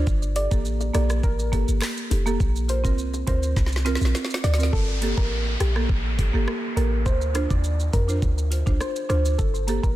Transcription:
0.07 G1, kick, shaker
0.22 shaker
0.35 G4 A4 D5, closed hi-hat, shaker
0.51 A1 A#3 G4 A4, kick, shaker
0.65 shaker
0.80 high bongo, shaker
0.94 A#1 A#3 G4 A4 D5, cross-stick, closed hi-hat, low bongo, shaker
1.10 cross-stick, shaker
1.23 A1 A#4, kick, shaker
1.39 shaker
1.52 A#3 G4 A4, kick, closed hi-hat, shaker
1.68 G1, shaker
1.82 cross-stick, clap, shaker
1.97 shaker
2.10 F1 G4 A4, closed hi-hat, high bongo, low bongo, shaker
2.26 A#3 G4 A4, shaker
2.40 A#1, kick, shaker
2.56 shaker
2.68 F4 A#4 C5, closed hi-hat, high bongo, shaker
2.84 C2 C4 F4 A#4, kick, shaker
2.98 shaker
3.13 high bongo, shaker
3.27 D2 C4 F4 A#4 C5, kick, closed hi-hat, low bongo, shaker
3.43 shaker
3.56 C2, kick, snare, high bongo, shaker
3.66 snare
3.72 snare, shaker
3.85 C4 F4 A#4, snare, closed hi-hat, high bongo, shaker
3.95 snare
4.01 A#1, high bongo, shaker
4.05 snare
4.15 snare, shaker
4.25 snare
4.30 snare, shaker
4.43 D2 F4 A#4 D5, snare, closed hi-hat, high bongo, low bongo, shaker
4.54 snare
4.59 C4 F4 A#4, shaker
4.63 snare
4.73 G1 A4, kick, downlifter
5.01 A#3 G4 A4, closed hi-hat
5.17 A1 A#4, kick
5.60 A#1 G4 A4, cross-stick, closed hi-hat
5.75 A#3 G4 A4, cross-stick
5.89 A1, kick
6.18 G4 A4, kick, closed hi-hat
6.33 G1 A#3 G4 A4
6.48 cross-stick
6.76 A1 A#3 G4 A4 A#4, closed hi-hat
7.06 D2 C5, kick, shaker
7.21 shaker
7.34 D4 F4 C5, cross-stick, closed hi-hat, shaker
7.50 D#2 D5, kick, shaker
7.64 shaker
7.80 shaker
7.93 F2 F4 A#4 C5, kick, closed hi-hat, shaker
8.08 D4 F4 C5, shaker
8.22 D2, kick, shaker
8.38 shaker
8.51 F4 C5, closed hi-hat, shaker
8.66 C2 D4 F4 C5, kick, shaker
8.81 C5, cross-stick, shaker
8.96 shaker
9.09 D2 D4 F4 C5, cross-stick, closed hi-hat, shaker
9.25 shaker
9.38 G1 A4, kick, shaker
9.54 shaker
9.67 A#3 G4 A4, closed hi-hat, shaker
9.83 A1 A#4, kick, shaker

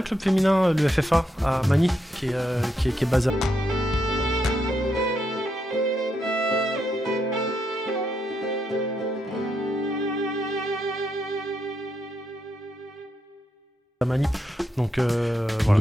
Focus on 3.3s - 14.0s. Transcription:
3.32 A3 B3 D4 G4
3.38 A4
3.42 G1 G4, kick, clap
3.69 A3 B3 D4 G4 A4
3.94 kick
4.07 A3 B3 D4 G4
4.18 B1 A3 B3 D4 G4
4.44 G2 D3 A3 B3 D4 G4, kick, clap
4.69 A3 B3 D4 G4 C5
4.84 A3 B3 D4 G4
4.95 C3 A3 C4 E4 G4 B4
5.19 A4
5.35 C4 E4 G4
5.45 G4
5.70 A3 C4 E4 C5
5.75 G4
5.97 C5
6.12 C4 E4 G4
6.22 A3 C4 E4 G4 E5
6.50 C3 A3 C4 E4 G4
6.76 A3 C4 E4 G4 C5
6.92 C4 E4 G4
7.05 C3 A3 C4 E4 G4 B4
7.32 A4
7.46 C4 E4 G4
7.85 A3 C4 E4 G4
7.95 F#4
8.03 G4
8.29 C4 E4 G4
8.41 A3 C4 E4 G4
8.69 C3 A3 C4 E4 G4
8.98 A3 C4 E4 G4
9.14 C4 E4 G4
9.25 G2 D3
9.30 A3 B3 G4
9.35 D4 G4

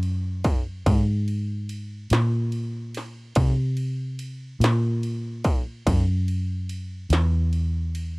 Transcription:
Already playing: F#2
0.03 ride
0.44 kick, ride
0.86 G#2, kick, ride
1.28 ride
1.69 ride
2.10 A#2, snare, ride
2.52 ride
2.94 snare, ride
3.35 C3, kick, ride
3.77 ride
4.19 ride
4.60 A#2, snare, ride
5.03 ride
5.44 kick, ride
5.87 F#2, kick, ride
6.28 ride
6.69 ride
7.10 E2, snare, ride
7.53 ride
7.95 ride

